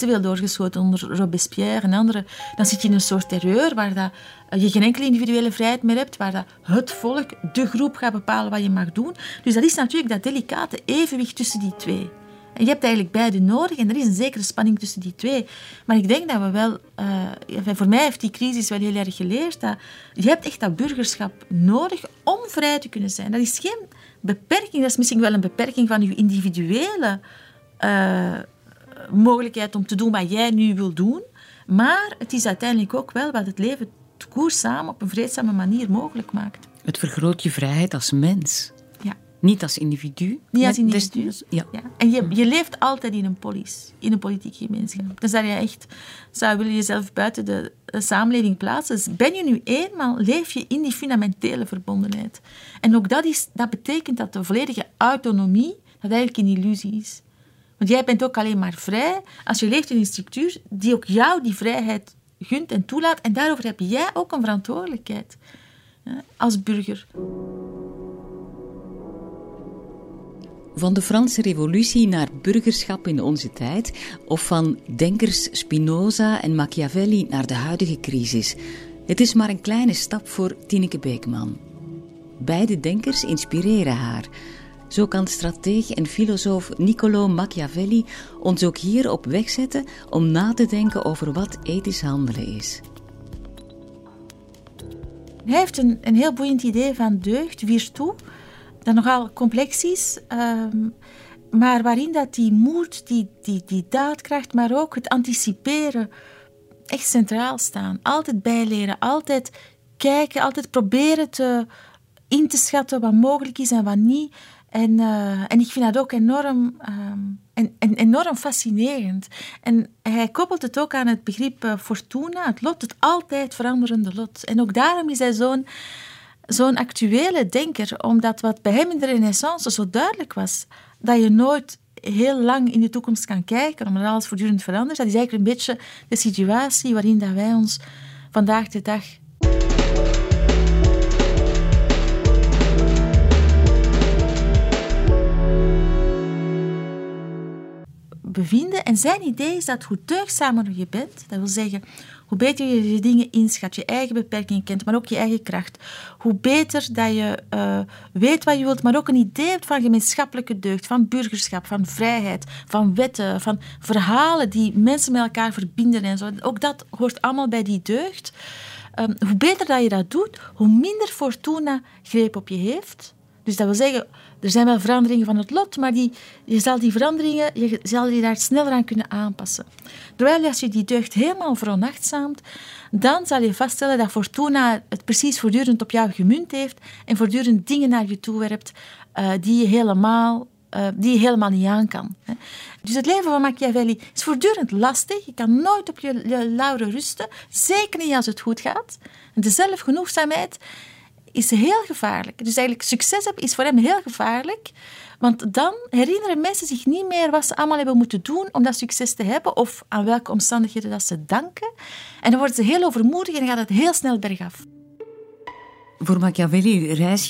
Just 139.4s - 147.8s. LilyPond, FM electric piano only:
\new Staff \with { instrumentName = "FM electric piano" } { \time 4/4 \key d \major \tempo 4 = 170 <e' fis' a' cis''>4. <e' fis' a' d''>2~ <e' fis' a' d''>8 | <e' fis' a' cis''>4. <e' fis' a' d''>2~ <e' fis' a' d''>8 | <e' a' bes' d''>4. <e' a' bes' e''>2~ <e' a' bes' e''>8 | <e' a' bes' d''>4. <e' a' bes' e''>2~ <e' a' bes' e''>8 |
<e' fis' a' cis''>1~ | <e' fis' a' cis''>1 | }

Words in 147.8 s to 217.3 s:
bevinden. En zijn idee is dat hoe deugdzamer je bent, dat wil zeggen, hoe beter je je dingen inschat, je eigen beperkingen kent, maar ook je eigen kracht. Hoe beter dat je uh, weet wat je wilt, maar ook een idee hebt van gemeenschappelijke deugd, van burgerschap, van vrijheid, van wetten, van verhalen die mensen met elkaar verbinden en zo. Ook dat hoort allemaal bij die deugd. Um, hoe beter dat je dat doet, hoe minder fortuna greep op je heeft. Dus dat wil zeggen, er zijn wel veranderingen van het lot, maar die, je zal die veranderingen je zal je daar sneller aan kunnen aanpassen. Terwijl als je die deugd helemaal veronachtzaamt, dan zal je vaststellen dat Fortuna het precies voortdurend op jou gemunt heeft en voortdurend dingen naar je toe werpt uh, die, je helemaal, uh, die je helemaal niet aan kan. Hè. Dus het leven van Machiavelli is voortdurend lastig. Je kan nooit op je, je lauren rusten, zeker niet als het goed gaat. En de zelfgenoegzaamheid is heel gevaarlijk. Dus eigenlijk succes hebben is voor hem heel gevaarlijk. Want dan herinneren mensen zich niet meer wat ze allemaal hebben moeten doen om dat succes te hebben of aan welke omstandigheden dat ze danken. En dan worden ze heel overmoedig en dan gaat het heel snel bergaf. Voor Machiavelli reis